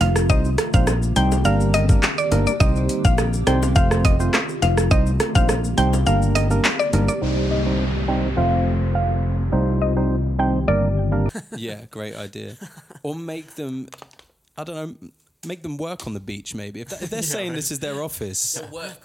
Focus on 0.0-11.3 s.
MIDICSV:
0, 0, Header, 1, 7, 480
1, 0, Start_track
1, 0, Tempo, 576923
1, 246, Time_signature, 4, 2, 24, 8
1, 9396, End_track
2, 0, Start_track
2, 0, Title_t, "Synth pluck"
2, 0, Program_c, 0, 84
2, 6, Note_on_c, 0, 77, 82
2, 100, Note_off_c, 0, 77, 0
2, 247, Note_on_c, 0, 75, 101
2, 340, Note_off_c, 0, 75, 0
2, 615, Note_on_c, 0, 77, 88
2, 698, Note_off_c, 0, 77, 0
2, 968, Note_on_c, 0, 79, 87
2, 1061, Note_off_c, 0, 79, 0
2, 1207, Note_on_c, 0, 77, 88
2, 1300, Note_off_c, 0, 77, 0
2, 1447, Note_on_c, 0, 75, 97
2, 1540, Note_off_c, 0, 75, 0
2, 1815, Note_on_c, 0, 74, 83
2, 1898, Note_off_c, 0, 74, 0
2, 2054, Note_on_c, 0, 74, 72
2, 2137, Note_off_c, 0, 74, 0
2, 2165, Note_on_c, 0, 75, 105
2, 2259, Note_off_c, 0, 75, 0
2, 2535, Note_on_c, 0, 77, 80
2, 2617, Note_off_c, 0, 77, 0
2, 2886, Note_on_c, 0, 79, 80
2, 2980, Note_off_c, 0, 79, 0
2, 3126, Note_on_c, 0, 77, 86
2, 3220, Note_off_c, 0, 77, 0
2, 3367, Note_on_c, 0, 75, 91
2, 3460, Note_off_c, 0, 75, 0
2, 3846, Note_on_c, 0, 77, 77
2, 3940, Note_off_c, 0, 77, 0
2, 4086, Note_on_c, 0, 75, 103
2, 4180, Note_off_c, 0, 75, 0
2, 4453, Note_on_c, 0, 77, 93
2, 4536, Note_off_c, 0, 77, 0
2, 4806, Note_on_c, 0, 79, 93
2, 4900, Note_off_c, 0, 79, 0
2, 5047, Note_on_c, 0, 77, 87
2, 5140, Note_off_c, 0, 77, 0
2, 5286, Note_on_c, 0, 75, 99
2, 5380, Note_off_c, 0, 75, 0
2, 5653, Note_on_c, 0, 74, 82
2, 5736, Note_off_c, 0, 74, 0
2, 5894, Note_on_c, 0, 74, 72
2, 5977, Note_off_c, 0, 74, 0
2, 6248, Note_on_c, 0, 75, 73
2, 6341, Note_off_c, 0, 75, 0
2, 6726, Note_on_c, 0, 79, 76
2, 6820, Note_off_c, 0, 79, 0
2, 6966, Note_on_c, 0, 77, 102
2, 7311, Note_off_c, 0, 77, 0
2, 7447, Note_on_c, 0, 77, 79
2, 7792, Note_off_c, 0, 77, 0
2, 8166, Note_on_c, 0, 75, 81
2, 8260, Note_off_c, 0, 75, 0
2, 8648, Note_on_c, 0, 79, 82
2, 8741, Note_off_c, 0, 79, 0
2, 8886, Note_on_c, 0, 74, 104
2, 9231, Note_off_c, 0, 74, 0
2, 9396, End_track
3, 0, Start_track
3, 0, Title_t, "Synth stab"
3, 0, Program_c, 1, 62
3, 246, Note_on_c, 1, 55, 95
3, 248, Note_on_c, 1, 60, 89
3, 249, Note_on_c, 1, 63, 88
3, 251, Note_on_c, 1, 72, 106
3, 414, Note_off_c, 1, 55, 0
3, 415, Note_off_c, 1, 60, 0
3, 415, Note_off_c, 1, 63, 0
3, 416, Note_off_c, 1, 72, 0
3, 612, Note_on_c, 1, 55, 78
3, 614, Note_on_c, 1, 60, 71
3, 615, Note_on_c, 1, 63, 72
3, 617, Note_on_c, 1, 72, 84
3, 771, Note_off_c, 1, 55, 0
3, 772, Note_off_c, 1, 60, 0
3, 773, Note_off_c, 1, 63, 0
3, 774, Note_off_c, 1, 72, 0
3, 965, Note_on_c, 1, 55, 83
3, 967, Note_on_c, 1, 60, 78
3, 968, Note_on_c, 1, 63, 76
3, 970, Note_on_c, 1, 72, 86
3, 1133, Note_off_c, 1, 55, 0
3, 1134, Note_off_c, 1, 60, 0
3, 1135, Note_off_c, 1, 63, 0
3, 1136, Note_off_c, 1, 72, 0
3, 1205, Note_on_c, 1, 55, 96
3, 1207, Note_on_c, 1, 58, 93
3, 1208, Note_on_c, 1, 62, 91
3, 1210, Note_on_c, 1, 70, 108
3, 1543, Note_off_c, 1, 55, 0
3, 1543, Note_off_c, 1, 58, 0
3, 1544, Note_off_c, 1, 62, 0
3, 1545, Note_off_c, 1, 70, 0
3, 1571, Note_on_c, 1, 55, 78
3, 1572, Note_on_c, 1, 58, 74
3, 1574, Note_on_c, 1, 62, 77
3, 1576, Note_on_c, 1, 70, 89
3, 1730, Note_off_c, 1, 55, 0
3, 1731, Note_off_c, 1, 58, 0
3, 1732, Note_off_c, 1, 62, 0
3, 1733, Note_off_c, 1, 70, 0
3, 1924, Note_on_c, 1, 55, 76
3, 1925, Note_on_c, 1, 58, 71
3, 1928, Note_on_c, 1, 62, 69
3, 1928, Note_on_c, 1, 70, 89
3, 2093, Note_off_c, 1, 55, 0
3, 2093, Note_off_c, 1, 58, 0
3, 2095, Note_off_c, 1, 62, 0
3, 2095, Note_off_c, 1, 70, 0
3, 2163, Note_on_c, 1, 55, 98
3, 2165, Note_on_c, 1, 60, 90
3, 2165, Note_on_c, 1, 63, 87
3, 2167, Note_on_c, 1, 72, 101
3, 2609, Note_off_c, 1, 55, 0
3, 2609, Note_off_c, 1, 60, 0
3, 2610, Note_off_c, 1, 63, 0
3, 2611, Note_off_c, 1, 72, 0
3, 2885, Note_on_c, 1, 55, 81
3, 2886, Note_on_c, 1, 60, 77
3, 2888, Note_on_c, 1, 63, 72
3, 2889, Note_on_c, 1, 72, 93
3, 3053, Note_off_c, 1, 55, 0
3, 3054, Note_off_c, 1, 60, 0
3, 3055, Note_off_c, 1, 63, 0
3, 3055, Note_off_c, 1, 72, 0
3, 3122, Note_on_c, 1, 57, 94
3, 3124, Note_on_c, 1, 60, 88
3, 3126, Note_on_c, 1, 65, 88
3, 3128, Note_on_c, 1, 72, 109
3, 3461, Note_off_c, 1, 57, 0
3, 3462, Note_off_c, 1, 60, 0
3, 3463, Note_off_c, 1, 65, 0
3, 3464, Note_off_c, 1, 72, 0
3, 3490, Note_on_c, 1, 57, 81
3, 3493, Note_on_c, 1, 60, 74
3, 3494, Note_on_c, 1, 65, 74
3, 3495, Note_on_c, 1, 72, 88
3, 3650, Note_off_c, 1, 57, 0
3, 3651, Note_off_c, 1, 60, 0
3, 3652, Note_off_c, 1, 65, 0
3, 3653, Note_off_c, 1, 72, 0
3, 4084, Note_on_c, 1, 55, 99
3, 4085, Note_on_c, 1, 60, 90
3, 4087, Note_on_c, 1, 63, 88
3, 4088, Note_on_c, 1, 72, 106
3, 4253, Note_off_c, 1, 55, 0
3, 4253, Note_off_c, 1, 60, 0
3, 4254, Note_off_c, 1, 63, 0
3, 4255, Note_off_c, 1, 72, 0
3, 4451, Note_on_c, 1, 55, 75
3, 4454, Note_on_c, 1, 60, 68
3, 4455, Note_on_c, 1, 63, 70
3, 4457, Note_on_c, 1, 72, 87
3, 4611, Note_off_c, 1, 55, 0
3, 4612, Note_off_c, 1, 60, 0
3, 4612, Note_off_c, 1, 63, 0
3, 4614, Note_off_c, 1, 72, 0
3, 4804, Note_on_c, 1, 55, 84
3, 4806, Note_on_c, 1, 60, 75
3, 4807, Note_on_c, 1, 63, 78
3, 4809, Note_on_c, 1, 72, 92
3, 4973, Note_off_c, 1, 55, 0
3, 4974, Note_off_c, 1, 60, 0
3, 4974, Note_off_c, 1, 63, 0
3, 4975, Note_off_c, 1, 72, 0
3, 5045, Note_on_c, 1, 55, 98
3, 5047, Note_on_c, 1, 58, 89
3, 5049, Note_on_c, 1, 62, 89
3, 5050, Note_on_c, 1, 70, 106
3, 5382, Note_off_c, 1, 55, 0
3, 5384, Note_off_c, 1, 58, 0
3, 5384, Note_off_c, 1, 62, 0
3, 5385, Note_off_c, 1, 70, 0
3, 5412, Note_on_c, 1, 55, 82
3, 5412, Note_on_c, 1, 58, 72
3, 5415, Note_on_c, 1, 62, 75
3, 5416, Note_on_c, 1, 70, 85
3, 5571, Note_off_c, 1, 55, 0
3, 5571, Note_off_c, 1, 58, 0
3, 5572, Note_off_c, 1, 62, 0
3, 5573, Note_off_c, 1, 70, 0
3, 5765, Note_on_c, 1, 55, 77
3, 5766, Note_on_c, 1, 58, 70
3, 5768, Note_on_c, 1, 62, 68
3, 5770, Note_on_c, 1, 70, 87
3, 5933, Note_off_c, 1, 55, 0
3, 5934, Note_off_c, 1, 58, 0
3, 5935, Note_off_c, 1, 62, 0
3, 5936, Note_off_c, 1, 70, 0
3, 6003, Note_on_c, 1, 55, 92
3, 6005, Note_on_c, 1, 60, 83
3, 6007, Note_on_c, 1, 63, 84
3, 6008, Note_on_c, 1, 72, 97
3, 6342, Note_off_c, 1, 55, 0
3, 6343, Note_off_c, 1, 60, 0
3, 6343, Note_off_c, 1, 63, 0
3, 6344, Note_off_c, 1, 72, 0
3, 6370, Note_on_c, 1, 55, 74
3, 6371, Note_on_c, 1, 60, 66
3, 6374, Note_on_c, 1, 63, 67
3, 6375, Note_on_c, 1, 72, 82
3, 6530, Note_off_c, 1, 55, 0
3, 6531, Note_off_c, 1, 60, 0
3, 6532, Note_off_c, 1, 63, 0
3, 6532, Note_off_c, 1, 72, 0
3, 6722, Note_on_c, 1, 55, 77
3, 6723, Note_on_c, 1, 60, 70
3, 6725, Note_on_c, 1, 63, 72
3, 6726, Note_on_c, 1, 72, 88
3, 6892, Note_off_c, 1, 55, 0
3, 6892, Note_off_c, 1, 60, 0
3, 6893, Note_off_c, 1, 63, 0
3, 6894, Note_off_c, 1, 72, 0
3, 6961, Note_on_c, 1, 57, 93
3, 6963, Note_on_c, 1, 60, 86
3, 6964, Note_on_c, 1, 65, 88
3, 6966, Note_on_c, 1, 72, 102
3, 7852, Note_off_c, 1, 57, 0
3, 7852, Note_off_c, 1, 60, 0
3, 7853, Note_off_c, 1, 65, 0
3, 7854, Note_off_c, 1, 72, 0
3, 7922, Note_on_c, 1, 55, 93
3, 7923, Note_on_c, 1, 60, 80
3, 7924, Note_on_c, 1, 63, 79
3, 7926, Note_on_c, 1, 72, 100
3, 8261, Note_off_c, 1, 55, 0
3, 8261, Note_off_c, 1, 60, 0
3, 8262, Note_off_c, 1, 63, 0
3, 8263, Note_off_c, 1, 72, 0
3, 8288, Note_on_c, 1, 55, 74
3, 8291, Note_on_c, 1, 60, 68
3, 8292, Note_on_c, 1, 63, 69
3, 8293, Note_on_c, 1, 72, 83
3, 8449, Note_off_c, 1, 55, 0
3, 8450, Note_off_c, 1, 60, 0
3, 8451, Note_off_c, 1, 63, 0
3, 8452, Note_off_c, 1, 72, 0
3, 8641, Note_on_c, 1, 55, 75
3, 8643, Note_on_c, 1, 60, 72
3, 8644, Note_on_c, 1, 63, 70
3, 8646, Note_on_c, 1, 72, 86
3, 8811, Note_off_c, 1, 55, 0
3, 8812, Note_off_c, 1, 60, 0
3, 8813, Note_off_c, 1, 63, 0
3, 8814, Note_off_c, 1, 72, 0
3, 8882, Note_on_c, 1, 55, 91
3, 8884, Note_on_c, 1, 58, 84
3, 8885, Note_on_c, 1, 62, 82
3, 8888, Note_on_c, 1, 70, 100
3, 9052, Note_off_c, 1, 55, 0
3, 9053, Note_off_c, 1, 58, 0
3, 9053, Note_off_c, 1, 62, 0
3, 9055, Note_off_c, 1, 70, 0
3, 9249, Note_on_c, 1, 55, 77
3, 9252, Note_on_c, 1, 58, 68
3, 9254, Note_on_c, 1, 62, 72
3, 9255, Note_on_c, 1, 70, 81
3, 9396, Note_off_c, 1, 55, 0
3, 9396, Note_off_c, 1, 58, 0
3, 9396, Note_off_c, 1, 62, 0
3, 9396, Note_off_c, 1, 70, 0
3, 9396, End_track
4, 0, Start_track
4, 0, Title_t, "Ambient pad"
4, 0, Program_c, 2, 92
4, 0, Note_on_c, 2, 48, 79
4, 0, Note_on_c, 2, 57, 71
4, 0, Note_on_c, 2, 65, 82
4, 237, Note_off_c, 2, 48, 0
4, 237, Note_off_c, 2, 57, 0
4, 237, Note_off_c, 2, 65, 0
4, 247, Note_on_c, 2, 67, 85
4, 248, Note_on_c, 2, 51, 77
4, 248, Note_on_c, 2, 60, 73
4, 1198, Note_off_c, 2, 51, 0
4, 1198, Note_off_c, 2, 60, 0
4, 1206, Note_on_c, 2, 58, 73
4, 1207, Note_on_c, 2, 50, 73
4, 2157, Note_off_c, 2, 50, 0
4, 2157, Note_off_c, 2, 58, 0
4, 2165, Note_on_c, 2, 60, 73
4, 2166, Note_on_c, 2, 51, 79
4, 3098, Note_off_c, 2, 67, 0
4, 3116, Note_off_c, 2, 60, 0
4, 3117, Note_off_c, 2, 51, 0
4, 3128, Note_on_c, 2, 48, 73
4, 3128, Note_on_c, 2, 57, 67
4, 3128, Note_on_c, 2, 65, 85
4, 4077, Note_off_c, 2, 48, 0
4, 4078, Note_off_c, 2, 57, 0
4, 4078, Note_off_c, 2, 65, 0
4, 4085, Note_on_c, 2, 60, 70
4, 4085, Note_on_c, 2, 67, 88
4, 4086, Note_on_c, 2, 51, 75
4, 5037, Note_off_c, 2, 51, 0
4, 5037, Note_off_c, 2, 60, 0
4, 5046, Note_on_c, 2, 50, 74
4, 5046, Note_on_c, 2, 58, 72
4, 5987, Note_off_c, 2, 67, 0
4, 5997, Note_off_c, 2, 50, 0
4, 5997, Note_off_c, 2, 58, 0
4, 6007, Note_on_c, 2, 51, 75
4, 6008, Note_on_c, 2, 60, 64
4, 6008, Note_on_c, 2, 67, 84
4, 6957, Note_off_c, 2, 51, 0
4, 6958, Note_off_c, 2, 60, 0
4, 6958, Note_off_c, 2, 67, 0
4, 6964, Note_on_c, 2, 48, 71
4, 6965, Note_on_c, 2, 57, 68
4, 6965, Note_on_c, 2, 65, 79
4, 7916, Note_off_c, 2, 48, 0
4, 7916, Note_off_c, 2, 57, 0
4, 7916, Note_off_c, 2, 65, 0
4, 7926, Note_on_c, 2, 51, 75
4, 7926, Note_on_c, 2, 60, 66
4, 7927, Note_on_c, 2, 67, 85
4, 8877, Note_off_c, 2, 51, 0
4, 8877, Note_off_c, 2, 60, 0
4, 8887, Note_on_c, 2, 50, 72
4, 8887, Note_on_c, 2, 58, 66
4, 9396, Note_off_c, 2, 50, 0
4, 9396, Note_off_c, 2, 58, 0
4, 9396, Note_off_c, 2, 67, 0
4, 9396, End_track
5, 0, Start_track
5, 0, Title_t, "Fretless electric bass"
5, 0, Program_c, 3, 35
5, 6, Note_on_c, 3, 29, 99
5, 220, Note_off_c, 3, 29, 0
5, 246, Note_on_c, 3, 36, 104
5, 460, Note_off_c, 3, 36, 0
5, 614, Note_on_c, 3, 34, 92
5, 927, Note_off_c, 3, 34, 0
5, 967, Note_on_c, 3, 36, 87
5, 1180, Note_off_c, 3, 36, 0
5, 1206, Note_on_c, 3, 31, 97
5, 1632, Note_off_c, 3, 31, 0
5, 1928, Note_on_c, 3, 31, 100
5, 2040, Note_off_c, 3, 31, 0
5, 2167, Note_on_c, 3, 36, 105
5, 2380, Note_off_c, 3, 36, 0
5, 2535, Note_on_c, 3, 34, 88
5, 2848, Note_off_c, 3, 34, 0
5, 2887, Note_on_c, 3, 36, 85
5, 3100, Note_off_c, 3, 36, 0
5, 3128, Note_on_c, 3, 29, 100
5, 3554, Note_off_c, 3, 29, 0
5, 3847, Note_on_c, 3, 29, 97
5, 4060, Note_off_c, 3, 29, 0
5, 4086, Note_on_c, 3, 36, 106
5, 4299, Note_off_c, 3, 36, 0
5, 4455, Note_on_c, 3, 34, 87
5, 4768, Note_off_c, 3, 34, 0
5, 4807, Note_on_c, 3, 36, 89
5, 5020, Note_off_c, 3, 36, 0
5, 5048, Note_on_c, 3, 31, 99
5, 5474, Note_off_c, 3, 31, 0
5, 5767, Note_on_c, 3, 31, 95
5, 5880, Note_off_c, 3, 31, 0
5, 6007, Note_on_c, 3, 36, 73
5, 6934, Note_off_c, 3, 36, 0
5, 6967, Note_on_c, 3, 29, 76
5, 7894, Note_off_c, 3, 29, 0
5, 7927, Note_on_c, 3, 36, 77
5, 8853, Note_off_c, 3, 36, 0
5, 8887, Note_on_c, 3, 31, 79
5, 9396, Note_off_c, 3, 31, 0
5, 9396, End_track
6, 0, Start_track
6, 0, Title_t, "Downlifter"
6, 0, Program_c, 4, 103
6, 6006, Note_on_c, 4, 60, 77
6, 9396, Note_off_c, 4, 60, 0
6, 9396, End_track
7, 0, Start_track
7, 0, Title_t, "Drums"
7, 6, Note_on_c, 9, 42, 66
7, 6, Note_on_c, 9, 82, 48
7, 8, Note_on_c, 9, 61, 73
7, 89, Note_off_c, 9, 42, 0
7, 89, Note_off_c, 9, 82, 0
7, 92, Note_off_c, 9, 61, 0
7, 130, Note_on_c, 9, 37, 83
7, 133, Note_on_c, 9, 82, 84
7, 214, Note_off_c, 9, 37, 0
7, 217, Note_off_c, 9, 82, 0
7, 246, Note_on_c, 9, 36, 109
7, 246, Note_on_c, 9, 82, 82
7, 329, Note_off_c, 9, 36, 0
7, 329, Note_off_c, 9, 82, 0
7, 371, Note_on_c, 9, 82, 48
7, 455, Note_off_c, 9, 82, 0
7, 484, Note_on_c, 9, 42, 73
7, 484, Note_on_c, 9, 82, 50
7, 485, Note_on_c, 9, 37, 103
7, 567, Note_off_c, 9, 42, 0
7, 567, Note_off_c, 9, 82, 0
7, 568, Note_off_c, 9, 37, 0
7, 612, Note_on_c, 9, 82, 80
7, 614, Note_on_c, 9, 36, 95
7, 695, Note_off_c, 9, 82, 0
7, 697, Note_off_c, 9, 36, 0
7, 724, Note_on_c, 9, 60, 61
7, 725, Note_on_c, 9, 37, 92
7, 725, Note_on_c, 9, 82, 79
7, 807, Note_off_c, 9, 60, 0
7, 808, Note_off_c, 9, 37, 0
7, 808, Note_off_c, 9, 82, 0
7, 853, Note_on_c, 9, 82, 61
7, 936, Note_off_c, 9, 82, 0
7, 966, Note_on_c, 9, 42, 84
7, 966, Note_on_c, 9, 82, 60
7, 1049, Note_off_c, 9, 42, 0
7, 1049, Note_off_c, 9, 82, 0
7, 1095, Note_on_c, 9, 82, 75
7, 1098, Note_on_c, 9, 60, 74
7, 1179, Note_off_c, 9, 82, 0
7, 1181, Note_off_c, 9, 60, 0
7, 1204, Note_on_c, 9, 82, 76
7, 1287, Note_off_c, 9, 82, 0
7, 1336, Note_on_c, 9, 82, 61
7, 1419, Note_off_c, 9, 82, 0
7, 1447, Note_on_c, 9, 42, 72
7, 1447, Note_on_c, 9, 82, 53
7, 1452, Note_on_c, 9, 60, 78
7, 1530, Note_off_c, 9, 42, 0
7, 1530, Note_off_c, 9, 82, 0
7, 1535, Note_off_c, 9, 60, 0
7, 1573, Note_on_c, 9, 36, 98
7, 1574, Note_on_c, 9, 82, 75
7, 1656, Note_off_c, 9, 36, 0
7, 1657, Note_off_c, 9, 82, 0
7, 1688, Note_on_c, 9, 39, 95
7, 1688, Note_on_c, 9, 82, 72
7, 1692, Note_on_c, 9, 60, 74
7, 1771, Note_off_c, 9, 82, 0
7, 1772, Note_off_c, 9, 39, 0
7, 1775, Note_off_c, 9, 60, 0
7, 1814, Note_on_c, 9, 82, 43
7, 1897, Note_off_c, 9, 82, 0
7, 1927, Note_on_c, 9, 42, 68
7, 1927, Note_on_c, 9, 82, 47
7, 1930, Note_on_c, 9, 61, 78
7, 2010, Note_off_c, 9, 42, 0
7, 2010, Note_off_c, 9, 82, 0
7, 2013, Note_off_c, 9, 61, 0
7, 2054, Note_on_c, 9, 82, 84
7, 2138, Note_off_c, 9, 82, 0
7, 2167, Note_on_c, 9, 36, 109
7, 2167, Note_on_c, 9, 82, 81
7, 2250, Note_off_c, 9, 36, 0
7, 2250, Note_off_c, 9, 82, 0
7, 2294, Note_on_c, 9, 82, 44
7, 2377, Note_off_c, 9, 82, 0
7, 2406, Note_on_c, 9, 42, 69
7, 2406, Note_on_c, 9, 82, 51
7, 2490, Note_off_c, 9, 42, 0
7, 2490, Note_off_c, 9, 82, 0
7, 2534, Note_on_c, 9, 82, 82
7, 2535, Note_on_c, 9, 36, 100
7, 2617, Note_off_c, 9, 82, 0
7, 2618, Note_off_c, 9, 36, 0
7, 2645, Note_on_c, 9, 60, 61
7, 2647, Note_on_c, 9, 37, 93
7, 2647, Note_on_c, 9, 82, 84
7, 2728, Note_off_c, 9, 60, 0
7, 2730, Note_off_c, 9, 37, 0
7, 2730, Note_off_c, 9, 82, 0
7, 2774, Note_on_c, 9, 82, 65
7, 2857, Note_off_c, 9, 82, 0
7, 2886, Note_on_c, 9, 37, 93
7, 2887, Note_on_c, 9, 42, 83
7, 2887, Note_on_c, 9, 82, 58
7, 2969, Note_off_c, 9, 37, 0
7, 2970, Note_off_c, 9, 42, 0
7, 2970, Note_off_c, 9, 82, 0
7, 3017, Note_on_c, 9, 82, 78
7, 3018, Note_on_c, 9, 60, 77
7, 3100, Note_off_c, 9, 82, 0
7, 3101, Note_off_c, 9, 60, 0
7, 3124, Note_on_c, 9, 82, 78
7, 3129, Note_on_c, 9, 36, 99
7, 3208, Note_off_c, 9, 82, 0
7, 3212, Note_off_c, 9, 36, 0
7, 3254, Note_on_c, 9, 37, 92
7, 3257, Note_on_c, 9, 82, 58
7, 3337, Note_off_c, 9, 37, 0
7, 3340, Note_off_c, 9, 82, 0
7, 3367, Note_on_c, 9, 36, 116
7, 3368, Note_on_c, 9, 42, 72
7, 3368, Note_on_c, 9, 82, 53
7, 3371, Note_on_c, 9, 60, 77
7, 3450, Note_off_c, 9, 36, 0
7, 3451, Note_off_c, 9, 42, 0
7, 3451, Note_off_c, 9, 82, 0
7, 3454, Note_off_c, 9, 60, 0
7, 3494, Note_on_c, 9, 82, 73
7, 3577, Note_off_c, 9, 82, 0
7, 3608, Note_on_c, 9, 82, 70
7, 3609, Note_on_c, 9, 37, 89
7, 3609, Note_on_c, 9, 39, 87
7, 3611, Note_on_c, 9, 60, 73
7, 3691, Note_off_c, 9, 82, 0
7, 3692, Note_off_c, 9, 37, 0
7, 3692, Note_off_c, 9, 39, 0
7, 3694, Note_off_c, 9, 60, 0
7, 3735, Note_on_c, 9, 82, 42
7, 3818, Note_off_c, 9, 82, 0
7, 3847, Note_on_c, 9, 42, 67
7, 3847, Note_on_c, 9, 82, 49
7, 3849, Note_on_c, 9, 61, 78
7, 3931, Note_off_c, 9, 42, 0
7, 3931, Note_off_c, 9, 82, 0
7, 3932, Note_off_c, 9, 61, 0
7, 3972, Note_on_c, 9, 37, 86
7, 3975, Note_on_c, 9, 82, 84
7, 4055, Note_off_c, 9, 37, 0
7, 4058, Note_off_c, 9, 82, 0
7, 4086, Note_on_c, 9, 82, 83
7, 4087, Note_on_c, 9, 36, 110
7, 4169, Note_off_c, 9, 82, 0
7, 4170, Note_off_c, 9, 36, 0
7, 4213, Note_on_c, 9, 82, 44
7, 4296, Note_off_c, 9, 82, 0
7, 4325, Note_on_c, 9, 60, 47
7, 4326, Note_on_c, 9, 37, 102
7, 4326, Note_on_c, 9, 42, 69
7, 4326, Note_on_c, 9, 82, 55
7, 4409, Note_off_c, 9, 42, 0
7, 4409, Note_off_c, 9, 60, 0
7, 4409, Note_off_c, 9, 82, 0
7, 4410, Note_off_c, 9, 37, 0
7, 4453, Note_on_c, 9, 82, 78
7, 4455, Note_on_c, 9, 36, 99
7, 4536, Note_off_c, 9, 82, 0
7, 4538, Note_off_c, 9, 36, 0
7, 4565, Note_on_c, 9, 60, 64
7, 4567, Note_on_c, 9, 37, 94
7, 4567, Note_on_c, 9, 82, 84
7, 4648, Note_off_c, 9, 60, 0
7, 4650, Note_off_c, 9, 37, 0
7, 4650, Note_off_c, 9, 82, 0
7, 4694, Note_on_c, 9, 82, 63
7, 4777, Note_off_c, 9, 82, 0
7, 4807, Note_on_c, 9, 42, 79
7, 4807, Note_on_c, 9, 82, 60
7, 4890, Note_off_c, 9, 42, 0
7, 4890, Note_off_c, 9, 82, 0
7, 4937, Note_on_c, 9, 60, 74
7, 4937, Note_on_c, 9, 82, 75
7, 5020, Note_off_c, 9, 60, 0
7, 5020, Note_off_c, 9, 82, 0
7, 5046, Note_on_c, 9, 82, 79
7, 5129, Note_off_c, 9, 82, 0
7, 5177, Note_on_c, 9, 82, 60
7, 5260, Note_off_c, 9, 82, 0
7, 5288, Note_on_c, 9, 42, 75
7, 5288, Note_on_c, 9, 82, 51
7, 5291, Note_on_c, 9, 60, 73
7, 5371, Note_off_c, 9, 42, 0
7, 5371, Note_off_c, 9, 82, 0
7, 5374, Note_off_c, 9, 60, 0
7, 5414, Note_on_c, 9, 82, 73
7, 5497, Note_off_c, 9, 82, 0
7, 5528, Note_on_c, 9, 82, 69
7, 5529, Note_on_c, 9, 39, 95
7, 5531, Note_on_c, 9, 60, 73
7, 5612, Note_off_c, 9, 39, 0
7, 5612, Note_off_c, 9, 82, 0
7, 5615, Note_off_c, 9, 60, 0
7, 5655, Note_on_c, 9, 82, 41
7, 5738, Note_off_c, 9, 82, 0
7, 5767, Note_on_c, 9, 42, 67
7, 5767, Note_on_c, 9, 82, 48
7, 5770, Note_on_c, 9, 61, 77
7, 5850, Note_off_c, 9, 42, 0
7, 5850, Note_off_c, 9, 82, 0
7, 5853, Note_off_c, 9, 61, 0
7, 5894, Note_on_c, 9, 82, 82
7, 5978, Note_off_c, 9, 82, 0
7, 9396, End_track
0, 0, End_of_file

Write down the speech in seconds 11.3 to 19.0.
yeah, great idea. Or make them, I don't know, make them work on the beach maybe. If, that, if they're saying this is their office, Work.